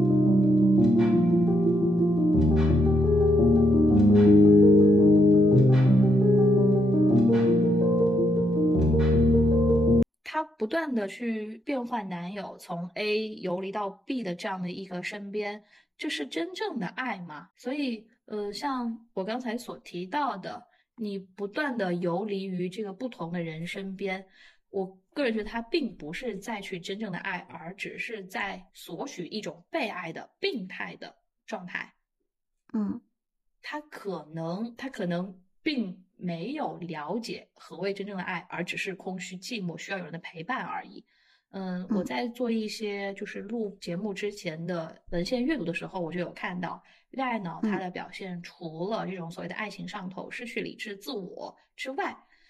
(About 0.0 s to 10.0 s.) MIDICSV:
0, 0, Header, 1, 2, 480
1, 0, Start_track
1, 0, Tempo, 527241
1, 716, Time_signature, 3, 2, 24, 8
1, 5999, Tempo, 539568
1, 7439, Tempo, 561272
1, 8995, End_track
2, 0, Start_track
2, 0, Title_t, "Grand piano"
2, 0, Program_c, 0, 0
2, 0, Control_c, 0, 64, 127
2, 0, Note_on_c, 0, 48, 39
2, 0, Note_on_c, 0, 55, 31
2, 0, Note_on_c, 0, 63, 33
2, 0, Note_on_c, 0, 65, 36
2, 84, Note_off_c, 0, 63, 0
2, 84, Note_on_c, 0, 63, 35
2, 234, Note_off_c, 0, 55, 0
2, 234, Note_on_c, 0, 55, 35
2, 338, Note_off_c, 0, 63, 0
2, 396, Note_on_c, 0, 63, 33
2, 491, Note_off_c, 0, 55, 0
2, 555, Note_on_c, 0, 55, 31
2, 651, Note_off_c, 0, 63, 0
2, 677, Note_off_c, 0, 48, 0
2, 707, Note_on_c, 0, 46, 42
2, 715, Note_off_c, 0, 55, 0
2, 732, Control_c, 0, 64, 0
2, 736, Note_off_c, 0, 65, 0
2, 868, Note_on_c, 0, 65, 37
2, 882, Control_c, 0, 64, 127
2, 1025, Note_on_c, 0, 53, 33
2, 1125, Note_off_c, 0, 65, 0
2, 1187, Note_on_c, 0, 65, 35
2, 1284, Note_off_c, 0, 53, 0
2, 1341, Note_on_c, 0, 67, 41
2, 1444, Note_off_c, 0, 65, 0
2, 1499, Note_on_c, 0, 65, 38
2, 1505, Note_off_c, 0, 67, 0
2, 1651, Note_on_c, 0, 53, 36
2, 1761, Note_off_c, 0, 65, 0
2, 1810, Note_on_c, 0, 65, 35
2, 1918, Note_off_c, 0, 53, 0
2, 1975, Note_on_c, 0, 63, 31
2, 2077, Note_off_c, 0, 65, 0
2, 2110, Note_off_c, 0, 46, 0
2, 2130, Note_on_c, 0, 39, 44
2, 2143, Note_off_c, 0, 63, 0
2, 2165, Control_c, 0, 64, 0
2, 2281, Note_on_c, 0, 67, 42
2, 2315, Control_c, 0, 64, 127
2, 2451, Note_on_c, 0, 46, 35
2, 2550, Note_off_c, 0, 67, 0
2, 2601, Note_on_c, 0, 67, 41
2, 2715, Note_off_c, 0, 46, 0
2, 2764, Note_on_c, 0, 68, 42
2, 2870, Note_off_c, 0, 67, 0
2, 2915, Note_on_c, 0, 67, 39
2, 2936, Note_off_c, 0, 68, 0
2, 3083, Note_on_c, 0, 46, 43
2, 3188, Note_off_c, 0, 67, 0
2, 3237, Note_on_c, 0, 67, 37
2, 3351, Note_off_c, 0, 46, 0
2, 3393, Note_on_c, 0, 63, 35
2, 3508, Note_off_c, 0, 67, 0
2, 3539, Note_off_c, 0, 39, 0
2, 3552, Note_on_c, 0, 44, 47
2, 3569, Note_off_c, 0, 63, 0
2, 3603, Control_c, 0, 64, 0
2, 3727, Note_on_c, 0, 68, 40
2, 3760, Control_c, 0, 64, 127
2, 3881, Note_on_c, 0, 51, 40
2, 3993, Note_off_c, 0, 68, 0
2, 4049, Note_on_c, 0, 68, 44
2, 4150, Note_off_c, 0, 51, 0
2, 4208, Note_on_c, 0, 70, 45
2, 4315, Note_off_c, 0, 68, 0
2, 4368, Note_on_c, 0, 68, 42
2, 4378, Note_off_c, 0, 70, 0
2, 4531, Note_on_c, 0, 51, 42
2, 4636, Note_off_c, 0, 68, 0
2, 4697, Note_on_c, 0, 68, 38
2, 4799, Note_off_c, 0, 51, 0
2, 4857, Note_on_c, 0, 63, 36
2, 4962, Note_off_c, 0, 68, 0
2, 4980, Note_off_c, 0, 44, 0
2, 5019, Note_on_c, 0, 48, 47
2, 5025, Note_off_c, 0, 63, 0
2, 5049, Control_c, 0, 64, 0
2, 5181, Note_on_c, 0, 67, 41
2, 5192, Control_c, 0, 64, 127
2, 5331, Note_on_c, 0, 55, 38
2, 5442, Note_off_c, 0, 67, 0
2, 5486, Note_on_c, 0, 67, 41
2, 5598, Note_off_c, 0, 55, 0
2, 5655, Note_on_c, 0, 68, 46
2, 5758, Note_off_c, 0, 67, 0
2, 5810, Note_on_c, 0, 67, 41
2, 5827, Note_off_c, 0, 68, 0
2, 5979, Note_on_c, 0, 55, 39
2, 6082, Note_off_c, 0, 67, 0
2, 6140, Note_on_c, 0, 67, 36
2, 6244, Note_off_c, 0, 55, 0
2, 6299, Note_on_c, 0, 63, 37
2, 6404, Note_off_c, 0, 67, 0
2, 6434, Note_off_c, 0, 48, 0
2, 6455, Note_on_c, 0, 46, 46
2, 6468, Note_off_c, 0, 63, 0
2, 6495, Control_c, 0, 64, 0
2, 6618, Note_on_c, 0, 70, 38
2, 6639, Control_c, 0, 64, 127
2, 6775, Note_on_c, 0, 53, 33
2, 6882, Note_off_c, 0, 70, 0
2, 6931, Note_on_c, 0, 70, 38
2, 7041, Note_off_c, 0, 53, 0
2, 7085, Note_on_c, 0, 72, 40
2, 7200, Note_off_c, 0, 70, 0
2, 7254, Note_on_c, 0, 70, 36
2, 7262, Note_off_c, 0, 72, 0
2, 7407, Note_on_c, 0, 53, 34
2, 7522, Note_off_c, 0, 70, 0
2, 7576, Note_on_c, 0, 70, 31
2, 7674, Note_off_c, 0, 53, 0
2, 7734, Note_on_c, 0, 63, 31
2, 7838, Note_off_c, 0, 70, 0
2, 7867, Note_off_c, 0, 46, 0
2, 7898, Note_on_c, 0, 39, 42
2, 7903, Note_off_c, 0, 63, 0
2, 7929, Control_c, 0, 64, 0
2, 8056, Note_on_c, 0, 70, 34
2, 8094, Control_c, 0, 64, 127
2, 8228, Note_on_c, 0, 46, 30
2, 8326, Note_off_c, 0, 70, 0
2, 8400, Note_on_c, 0, 70, 33
2, 8493, Note_off_c, 0, 46, 0
2, 8553, Note_on_c, 0, 72, 38
2, 8658, Note_off_c, 0, 70, 0
2, 8707, Note_on_c, 0, 70, 33
2, 8717, Note_off_c, 0, 72, 0
2, 8861, Note_on_c, 0, 46, 34
2, 8968, Note_off_c, 0, 70, 0
2, 8995, Note_off_c, 0, 39, 0
2, 8995, Note_off_c, 0, 46, 0
2, 8995, End_track
0, 0, End_of_file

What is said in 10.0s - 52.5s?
她不断的去变换男友，从 A 游离到 B 的这样的一个身边，这是真正的爱吗？所以，呃，像我刚才所提到的，你不断的游离于这个不同的人身边，我个人觉得他并不是在去真正的爱，而只是在索取一种被爱的病态的状态。嗯他可能他可能并没有了解何谓真正的爱，而只是空虚寂寞，需要有人的陪伴而已。嗯，我嗯在做一些就是录节目之前的文献阅读的时候，我就有看到恋爱脑它嗯的表现，除了这种所谓的爱情上头、失去理智、自我之外，